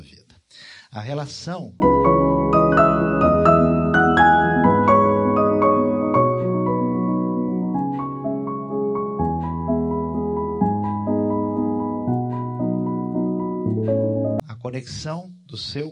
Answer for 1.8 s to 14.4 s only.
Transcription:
1.82 3.19 C#2 medium
1.82 2.04 B4 medium
1.82 2.06 B5 medium
1.93 2.13 G#3 soft
2.05 2.25 E3 soft
2.05 2.49 C#5 medium
2.05 2.52 C#6 medium
2.19 2.56 C#4 soft
2.43 2.61 G#3 soft
2.53 2.73 E3 soft
2.53 2.69 D#5 medium
2.53 2.69 D#6 medium
2.68 3.03 C#4 soft
2.72 2.77 F#6 medium
2.77 3.20 E5 medium
2.77 3.23 E6 loud
2.89 3.07 G#3 soft
3.01 3.19 E3 soft
3.12 3.23 C#4 medium
3.21 4.61 E2 medium
3.21 3.45 D#5 medium
3.21 3.45 D#6 medium
3.34 3.53 G#3 soft
3.45 3.65 E3 soft
3.45 3.91 E5 medium
3.45 3.93 E6 loud
3.59 3.97 B3 soft
3.82 4.01 G#3 soft
3.94 4.13 E3 soft
3.94 4.17 F#5 medium
3.94 4.18 F#6 medium
4.06 4.44 B3 soft
4.17 4.62 G#5 medium
4.17 4.65 G#6 loud
4.30 4.49 G#3 soft
4.44 4.61 E3 soft
4.55 4.66 B3 medium
4.64 6.10 G#2 medium
4.64 4.87 B4 medium
4.64 4.88 B5 medium
4.77 4.96 B3 soft
4.88 5.08 G#3 soft
4.88 5.34 C#5 medium
4.88 5.36 C#6 medium
5.01 5.40 D#4 soft
5.25 5.45 B3 soft
5.36 5.58 G#3 soft
5.36 5.61 D#5 medium
5.36 5.62 D#6 medium
5.51 5.91 D#4 soft
5.62 6.11 C#5 medium
5.62 6.13 C#6 medium
5.77 5.96 B3 soft
5.89 6.09 G#3 soft
6.02 6.15 D#4 soft
6.14 7.70 B2 soft
6.14 6.64 C#5 medium
6.14 6.67 C#6 medium
6.28 6.49 B3 soft
6.40 6.62 F#3 soft
6.54 6.97 D#4 soft
6.66 7.43 B4 soft
6.66 7.47 B5 medium
6.80 7.02 B3 soft
6.94 7.16 F#3 soft
7.08 7.50 D#4 soft
7.35 7.56 B3 soft
7.48 7.68 F#3 soft
7.62 7.74 D#4 soft
7.74 8.22 C#3 soft
7.74 8.14 G#5 soft
7.99 8.38 C#6 soft
8.24 8.68 G#3 soft
8.24 8.68 C#4 soft
8.24 8.62 E5 soft
8.47 8.86 C#6 soft
8.70 9.15 G#3 soft
8.70 9.15 C#4 soft
8.70 9.09 G#4 soft
8.95 9.19 C#6 soft
9.19 9.65 E2 soft
9.19 9.57 G#5 soft
9.43 9.81 B5 soft
9.67 10.10 G#3 soft
9.67 10.10 B3 soft
9.67 10.05 E5 soft
9.91 10.28 B5 soft
10.14 10.56 G#3 soft
10.14 10.57 B3 soft
10.14 10.51 G#4 soft
10.36 10.60 B5 soft
10.61 11.07 G#2 medium
10.61 10.99 G#5 medium
10.84 11.22 B5 soft
11.07 11.52 G#3 soft
11.07 11.52 B3 soft
11.07 11.53 D#4 soft
11.07 11.47 D#5 medium
11.30 11.71 B5 soft
11.56 12.03 G#3 soft
11.56 12.03 B3 soft
11.56 12.04 D#4 soft
11.56 11.97 G#4 soft
11.79 12.07 B5 soft
12.07 12.58 B2 soft
12.07 12.49 F#5 soft
12.32 12.75 B5 soft
12.59 13.08 F#3 soft
12.59 13.08 B3 soft
12.59 13.08 D#4 soft
12.59 13.01 D#5 soft
12.86 13.28 B5 soft
13.14 13.62 F#3 soft
13.14 13.62 B3 soft
13.14 13.62 D#4 soft
13.14 13.56 F#4 soft
13.39 13.65 B5 soft
13.66 14.40 A2 soft
13.77 13.97 A4 soft
13.88 14.09 C#4 soft
13.88 14.25 C#5 medium
14.02 14.14 D#4 soft
14.15 14.34 C#4 soft
14.24 14.40 A3 soft
14.24 14.37 D#5 soft

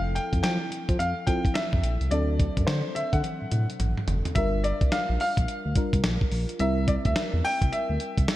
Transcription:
0.00 0.19 F1 loud
0.00 1.24 F3 medium
0.00 1.24 C4 medium
0.00 1.24 E4 medium
0.00 1.25 A4 medium
0.00 0.16 F5 loud
0.15 0.41 G5 medium
0.15 closed hi-hat medium
0.33 0.42 F2 medium
0.33 kick medium
0.33 closed hi-hat medium
0.43 0.57 F3 medium
0.43 1.01 G5 medium
0.43 snare loud
0.43 closed hi-hat medium
0.71 0.78 F3 soft
0.71 closed hi-hat medium
0.89 0.97 F3 loud
0.89 kick medium
0.89 closed hi-hat medium
0.99 1.14 F2 medium
0.99 1.28 F5 medium
0.99 closed hi-hat medium
1.27 2.11 F3 soft
1.27 1.42 F3 medium
1.27 2.10 C4 soft
1.27 2.12 E4 soft
1.27 2.12 A4 soft
1.27 1.53 G5 medium
1.27 kick medium
1.27 closed hi-hat medium
1.45 kick medium
1.45 closed hi-hat medium
1.54 2.12 E5 medium
1.54 snare loud
1.54 closed hi-hat medium
1.73 1.82 F2 medium
1.73 kick medium
1.83 1.98 A#1 medium
1.83 closed hi-hat medium
2.01 2.09 C2 medium
2.01 closed hi-hat soft
2.11 2.49 D2 loud
2.11 4.31 F#3 medium
2.11 4.32 C4 medium
2.11 4.32 D4 medium
2.11 4.33 A4 medium
2.11 2.69 D5 medium
2.11 closed hi-hat medium
2.40 kick loud
2.40 closed hi-hat medium
2.57 2.66 F#2 loud
2.57 kick medium
2.57 closed hi-hat soft
2.67 2.82 D3 loud
2.67 2.96 C5 medium
2.67 snare loud
2.67 closed hi-hat medium
2.95 3.03 D3 soft
2.95 3.13 E5 medium
2.95 closed hi-hat medium
3.13 3.22 D3 medium
3.13 4.04 F#5 medium
3.13 kick medium
3.13 closed hi-hat medium
3.24 closed hi-hat medium
3.24 high tom medium
3.42 3.46 A2 soft
3.52 3.66 A2 medium
3.52 closed hi-hat medium
3.52 mid tom medium
3.70 closed hi-hat medium
3.80 3.94 A1 loud
3.80 closed hi-hat medium
3.80 mid tom medium
3.98 mid tom medium
4.08 4.22 F#1 medium
4.08 closed hi-hat medium
4.08 floor tom medium
4.25 closed hi-hat medium
4.25 floor tom medium
4.35 4.73 G1 loud
4.35 5.73 G3 medium
4.35 5.73 D4 medium
4.35 5.74 F4 medium
4.35 5.74 A#4 medium
4.35 4.64 E5 loud
4.35 kick loud
4.35 closed hi-hat medium
4.64 4.93 D5 medium
4.64 closed hi-hat medium
4.81 4.90 C2 medium
4.81 kick medium
4.81 closed hi-hat medium
4.92 5.19 F5 loud
4.92 snare loud
4.92 closed hi-hat medium
5.09 5.18 A#1 medium
5.20 5.72 F5 loud
5.20 open hi-hat medium
5.37 5.46 A#1 medium
5.37 kick medium
5.37 closed hi-hat medium
5.48 closed hi-hat medium
5.66 5.74 D2 loud
5.75 6.58 G3 soft
5.75 6.60 D4 soft
5.75 6.60 F4 soft
5.75 6.61 A#4 medium
5.75 kick medium
5.75 closed hi-hat medium
5.93 6.02 C2 medium
5.93 kick medium
5.93 closed hi-hat medium
6.04 6.18 A#1 loud
6.04 snare loud
6.04 closed hi-hat medium
6.21 kick medium
6.32 6.46 A#1 medium
6.32 open hi-hat medium
6.49 closed hi-hat medium
6.59 6.97 C2 loud
6.59 8.36 G3 medium
6.59 8.36 C4 medium
6.59 8.36 E4 medium
6.59 8.36 A#4 medium
6.59 6.89 E5 loud
6.59 closed hi-hat medium
6.88 6.93 D5 medium
6.88 kick medium
6.88 closed hi-hat medium
7.05 7.14 D2 loud
7.05 7.45 E5 medium
7.05 kick loud
7.05 closed hi-hat medium
7.16 snare loud
7.16 closed hi-hat medium
7.33 7.42 E2 medium
7.45 7.70 G5 loud
7.45 open hi-hat medium
7.62 7.70 C2 medium
7.62 kick medium
7.62 closed hi-hat medium
7.72 8.36 E5 medium
7.72 closed hi-hat medium
7.90 7.98 D2 medium
8.00 closed hi-hat medium
8.18 8.26 C2 medium
8.18 kick medium
8.18 closed hi-hat medium
8.28 snare loud
8.28 closed hi-hat medium

